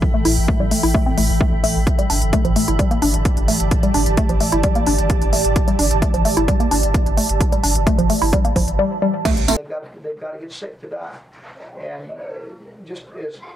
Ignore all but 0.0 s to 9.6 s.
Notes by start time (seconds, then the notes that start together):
Already playing: A2 E3 A4 E5 G5
0.02 kick
0.14 A3
0.25 A1 E4, open hi-hat
0.37 A1
0.48 A3, kick
0.60 A1 G3
0.71 A3, open hi-hat
0.83 A1 E4, open hi-hat
0.94 A3, kick
1.06 C4
1.17 A1 A3, open hi-hat
1.29 A1
1.41 A3, kick
1.53 A1
1.64 A3, open hi-hat
1.76 A1
1.87 G4, kick, closed hi-hat
1.99 G3, closed hi-hat
2.04 A5
2.10 G1 D4 D5, open hi-hat
2.22 G1, closed hi-hat
2.33 A3, kick, closed hi-hat
2.45 G1 F3, closed hi-hat
2.56 A3, open hi-hat
2.68 G1 E4, closed hi-hat
2.79 G3, kick, closed hi-hat
2.91 A#3, closed hi-hat
3.02 G1 D4, open hi-hat
3.14 G1, closed hi-hat
3.25 kick, closed hi-hat
3.37 G1, closed hi-hat
3.48 A3, open hi-hat
3.60 G1, closed hi-hat
3.71 kick, closed hi-hat
3.83 G3, closed hi-hat
3.94 G1 D4, open hi-hat
4.06 G1, closed hi-hat
4.17 A3, kick, closed hi-hat
4.29 G1 F3, closed hi-hat
4.40 A3, open hi-hat
4.52 G1 E4, closed hi-hat
4.63 G3, kick, closed hi-hat
4.75 A#3, closed hi-hat
4.87 G1 D4, open hi-hat
4.98 G1, closed hi-hat
5.10 kick, closed hi-hat
5.22 G1, closed hi-hat
5.33 A3, open hi-hat
5.45 G1, closed hi-hat
5.56 kick, closed hi-hat
5.68 G3, closed hi-hat
5.79 G1 D4, open hi-hat
5.91 G1, closed hi-hat
6.02 A3, kick, closed hi-hat
6.14 G1 F3, closed hi-hat
6.25 A3, open hi-hat
6.37 G1 E4, closed hi-hat
6.48 G3, kick, closed hi-hat
6.60 A#3, closed hi-hat
6.71 G1 D4, open hi-hat
6.83 G1, closed hi-hat
6.94 kick, closed hi-hat
7.06 G1, closed hi-hat
7.17 A3, open hi-hat
7.29 G1, closed hi-hat
7.41 kick, closed hi-hat
7.52 G3, closed hi-hat
7.63 G1 D4, open hi-hat
7.75 G1, closed hi-hat
7.87 A3, kick, closed hi-hat
7.98 G1 F3, closed hi-hat
8.10 A3, open hi-hat
8.22 G1 E4, open hi-hat
8.33 G3, kick, closed hi-hat
8.45 A#3, closed hi-hat
8.56 G1 F3, kick, open hi-hat
8.68 G1, closed hi-hat
8.79 G3
9.02 G3
9.25 A3 A4, kick, closed hi-hat, tambourine, crash, impact
9.37 closed hi-hat
9.41 E5
9.48 A1 A3 C4 E4 A4, open hi-hat, mid tom, tambourine